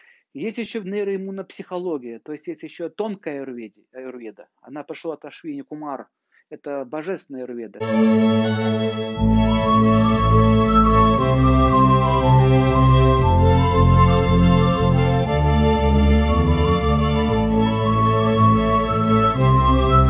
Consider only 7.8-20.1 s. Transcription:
Already playing: cello section A2, french horn section A3, viola section A4, violin section C#5
7.93 violin section D5
8.11 violin section E5
8.46 violin section F#5
8.63 violin section E5
9.15 double bass section A1, cello section A2, flute section A5
9.32 viola section A4, violin section C#5 E5
9.49 flute section B5
9.66 double bass section A1, cello section A2, flute section C#6
9.82 viola section A4, violin section C#5 E5
10.00 flute section D6
10.16 double bass section A1, cello section A2, flute section C#6
10.33 viola section A4, violin section C#5 E5
10.67 double bass section A1, cello section A2, flute section E6
10.84 viola section A4, violin section C#5 E5, flute section C#6
11.19 double bass section C2, cello section C3, viola section G4, violin section C5 E5, flute section C6
11.36 viola section G4, violin section C5 E5, flute section D6
11.70 double bass section C2, cello section C3, flute section C6
11.88 viola section G4, violin section C5 E5
12.04 flute section B5
12.21 double bass section C2, cello section C3, flute section A5
12.38 viola section G4, violin section C5 E5, flute section G5
12.72 double bass section C2, cello section C3, flute section C6
12.89 viola section G4, violin section C5 E5
13.23 double bass section F1, cello section F2, flute section A5
13.40 viola section A4, violin section C5 F5
13.58 flute section B5
13.74 double bass section F1, cello section F2, flute section C6
13.90 viola section A4, violin section C5 F5
14.07 flute section D6
14.25 double bass section F1, cello section F2, flute section C6
14.41 viola section A4, violin section C5 F5
14.59 flute section D6
14.75 double bass section F1, cello section F2, flute section C6
14.92 viola section A4, violin section C5 F5, flute section G5
15.26 double bass section D2, cello section D2, viola section A4, violin section D5 F5, flute section A5
15.43 viola section A4, violin section D5 F5
15.79 cello section C#2, double bass section D2
15.96 viola section A4, violin section D5 F5
16.14 cello section D2
16.28 double bass section D2, cello section E2, flute section C#6
16.46 viola section A4, violin section D5 F5, flute section B5
16.65 cello section F2, flute section C#6
16.82 double bass section D2, cello section D2, flute section D6
16.99 viola section A4, violin section D5 F5, flute section C#6
17.16 flute section B5
17.33 double bass section A1, cello section A2, flute section A5
17.51 viola section A4, violin section C#5 E5
17.66 flute section B5
17.85 double bass section A1, cello section A2, flute section C#6
18.01 viola section A4, violin section C#5 E5
18.19 flute section D6
18.36 double bass section A1, cello section A2, flute section C#6
18.53 viola section A4, violin section C#5 E5
18.86 double bass section A1, cello section A2, flute section E6
19.04 viola section A4, violin section C#5 E5
19.37 double bass section C2, cello section C3, viola section G4, violin section C5 E5, flute section C6
19.55 viola section G4, violin section C5 E5
19.73 flute section D6
19.89 double bass section C2, cello section C3, flute section E6

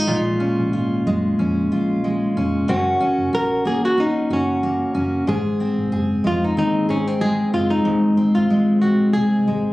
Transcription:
Already playing: steel-string acoustic guitar G#3 D#4
0.07 fingered electric bass A#1, steel-string acoustic guitar A#2 F4
0.40 steel-string acoustic guitar C#4
0.60 fingered electric bass A#1
0.73 fingered electric bass G#1, steel-string acoustic guitar F4
1.06 fingered electric bass F#2, steel-string acoustic guitar G#3
1.39 fingered electric bass F2, steel-string acoustic guitar C#4
1.72 fingered electric bass A#1, steel-string acoustic guitar F4
2.04 steel-string acoustic guitar G#3
2.36 fingered electric bass F1, steel-string acoustic guitar C#4
2.68 fingered electric bass F#1, steel-string acoustic guitar F#2 F#4, nylon-string guitar C#4
3.00 steel-string acoustic guitar C#4
3.18 fingered electric bass F#1
3.33 fingered electric bass A#1, steel-string acoustic guitar F#4, nylon-string guitar A#4
3.65 fingered electric bass G#1, steel-string acoustic guitar A#3, nylon-string guitar G#4
3.85 nylon-string guitar F#4
3.97 steel-string acoustic guitar C#4, nylon-string guitar D#4
4.30 fingered electric bass F#1, nylon-string guitar C#4, steel-string acoustic guitar F#4
4.63 steel-string acoustic guitar A#3
4.95 fingered electric bass F#1, steel-string acoustic guitar C#4
5.27 fingered electric bass G#1, steel-string acoustic guitar G#2 G#4
5.60 steel-string acoustic guitar C4
5.78 fingered electric bass G#1
5.92 fingered electric bass F#1, steel-string acoustic guitar G#4
6.24 fingered electric bass F2, steel-string acoustic guitar G#3, nylon-string guitar F4
6.44 nylon-string guitar D#4
6.57 fingered electric bass D#2, steel-string acoustic guitar C4, nylon-string guitar D#4
6.89 fingered electric bass G#1, nylon-string guitar C#4, steel-string acoustic guitar G#4
7.07 nylon-string guitar C4
7.21 steel-string acoustic guitar G#3, nylon-string guitar G#4
7.53 fingered electric bass F#1, steel-string acoustic guitar C4, nylon-string guitar F4
7.70 nylon-string guitar D#4
7.85 fingered electric bass G#1, steel-string acoustic guitar G#2
8.17 steel-string acoustic guitar C4
8.35 fingered electric bass G#1, nylon-string guitar F4
8.50 steel-string acoustic guitar G#3
8.82 fingered electric bass A#1, steel-string acoustic guitar C4, nylon-string guitar F#4
9.13 fingered electric bass C2, nylon-string guitar G#4, steel-string acoustic guitar G#4
9.48 fingered electric bass G#1, steel-string acoustic guitar G#3

